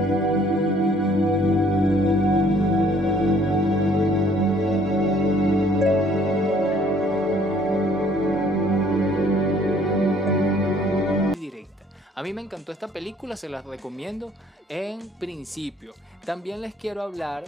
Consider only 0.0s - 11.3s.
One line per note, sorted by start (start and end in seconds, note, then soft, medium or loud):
0.00 0.13 G1 medium
0.00 0.19 G3 medium
0.00 11.34 G3 medium
0.00 0.19 D4 medium
0.00 11.34 D4 medium
0.00 8.21 E4 medium
0.00 2.70 B4 medium
0.00 9.26 F#5 medium
0.18 7.00 G1 medium
0.18 11.34 G3 medium
1.22 8.61 C#5 medium
1.89 9.79 A4 medium
5.81 7.42 C#5 medium
5.86 7.45 E5 soft
7.03 11.34 G1 medium
7.45 11.34 B4 medium
7.77 11.34 D4 medium
8.18 11.34 F#4 medium
10.12 11.34 E5 medium
10.27 11.34 D5 soft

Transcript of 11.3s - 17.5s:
directa. A mí me encantó esta película, se las recomiendo en principio. También les quiero hablar